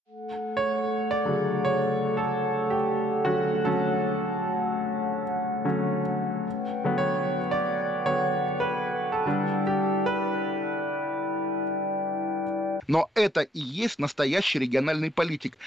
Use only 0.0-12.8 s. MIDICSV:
0, 0, Header, 1, 3, 480
1, 0, Start_track
1, 0, Key_signature, 2, "major"
1, 0, Tempo, 800000
1, 34, Time_signature, 4, 2, 24, 8
1, 7681, End_track
2, 0, Start_track
2, 0, Title_t, "Glass harmonica"
2, 0, Program_c, 0, 92
2, 29, Note_on_c, 0, 78, 52
2, 33, Note_on_c, 0, 69, 44
2, 34, Note_on_c, 0, 57, 48
2, 1934, Note_off_c, 0, 69, 0
2, 1951, Note_on_c, 0, 73, 46
2, 3847, Note_off_c, 0, 78, 0
2, 3850, Note_off_c, 0, 57, 0
2, 3853, Note_off_c, 0, 73, 0
2, 3863, Note_on_c, 0, 78, 51
2, 3868, Note_on_c, 0, 71, 49
2, 3868, Note_on_c, 0, 79, 53
2, 5532, Note_off_c, 0, 78, 0
2, 5534, Note_off_c, 0, 71, 0
2, 5555, Note_on_c, 0, 64, 54
2, 5556, Note_on_c, 0, 74, 44
2, 7681, Note_off_c, 0, 64, 0
2, 7681, Note_off_c, 0, 74, 0
2, 7681, Note_off_c, 0, 79, 0
2, 7681, End_track
3, 0, Start_track
3, 0, Title_t, "Grand piano"
3, 0, Program_c, 1, 0
3, 161, Control_c, 1, 64, 127
3, 340, Note_on_c, 1, 73, 69
3, 665, Note_on_c, 1, 74, 71
3, 677, Note_off_c, 1, 73, 0
3, 750, Note_on_c, 1, 50, 39
3, 754, Note_on_c, 1, 54, 36
3, 755, Note_on_c, 1, 49, 42
3, 988, Note_on_c, 1, 73, 77
3, 999, Note_off_c, 1, 74, 0
3, 1071, Note_off_c, 1, 50, 0
3, 1073, Note_off_c, 1, 54, 0
3, 1074, Note_off_c, 1, 49, 0
3, 1303, Note_on_c, 1, 69, 64
3, 1320, Note_off_c, 1, 73, 0
3, 1622, Note_on_c, 1, 67, 62
3, 1638, Note_off_c, 1, 69, 0
3, 1925, Note_off_c, 1, 67, 0
3, 1948, Note_on_c, 1, 66, 68
3, 1950, Note_on_c, 1, 50, 37
3, 1956, Note_on_c, 1, 54, 34
3, 1956, Note_on_c, 1, 61, 40
3, 2168, Note_off_c, 1, 50, 0
3, 2171, Note_off_c, 1, 54, 0
3, 2171, Note_off_c, 1, 61, 0
3, 2190, Note_on_c, 1, 69, 72
3, 2191, Note_on_c, 1, 50, 46
3, 2198, Note_off_c, 1, 66, 0
3, 2198, Note_on_c, 1, 54, 41
3, 2200, Note_on_c, 1, 61, 49
3, 3128, Note_off_c, 1, 69, 0
3, 3379, Note_off_c, 1, 50, 0
3, 3381, Note_off_c, 1, 54, 0
3, 3383, Note_off_c, 1, 61, 0
3, 3388, Note_on_c, 1, 50, 39
3, 3390, Note_on_c, 1, 54, 35
3, 3392, Note_on_c, 1, 61, 42
3, 3607, Note_off_c, 1, 50, 0
3, 3608, Note_off_c, 1, 54, 0
3, 3609, Note_off_c, 1, 61, 0
3, 3881, Control_c, 1, 64, 0
3, 3978, Control_c, 1, 64, 127
3, 4106, Note_on_c, 1, 50, 43
3, 4110, Note_on_c, 1, 54, 39
3, 4115, Note_on_c, 1, 59, 50
3, 4187, Note_on_c, 1, 73, 77
3, 4429, Note_off_c, 1, 50, 0
3, 4431, Note_off_c, 1, 54, 0
3, 4434, Note_off_c, 1, 59, 0
3, 4508, Note_on_c, 1, 74, 73
3, 4520, Note_off_c, 1, 73, 0
3, 4808, Note_off_c, 1, 74, 0
3, 4834, Note_on_c, 1, 50, 37
3, 4835, Note_on_c, 1, 73, 78
3, 4836, Note_on_c, 1, 54, 35
3, 4839, Note_on_c, 1, 59, 41
3, 5050, Note_off_c, 1, 50, 0
3, 5051, Note_off_c, 1, 54, 0
3, 5053, Note_off_c, 1, 59, 0
3, 5132, Note_off_c, 1, 73, 0
3, 5160, Note_on_c, 1, 71, 66
3, 5455, Note_off_c, 1, 71, 0
3, 5473, Note_on_c, 1, 69, 64
3, 5553, Note_on_c, 1, 50, 40
3, 5559, Note_on_c, 1, 55, 37
3, 5561, Control_c, 1, 64, 0
3, 5561, Note_on_c, 1, 62, 47
3, 5665, Control_c, 1, 64, 127
3, 5771, Note_off_c, 1, 69, 0
3, 5801, Note_on_c, 1, 67, 69
3, 6037, Note_on_c, 1, 71, 76
3, 6044, Note_off_c, 1, 67, 0
3, 6972, Note_off_c, 1, 71, 0
3, 7450, Note_off_c, 1, 50, 0
3, 7453, Note_off_c, 1, 55, 0
3, 7454, Note_off_c, 1, 62, 0
3, 7681, End_track
0, 0, End_of_file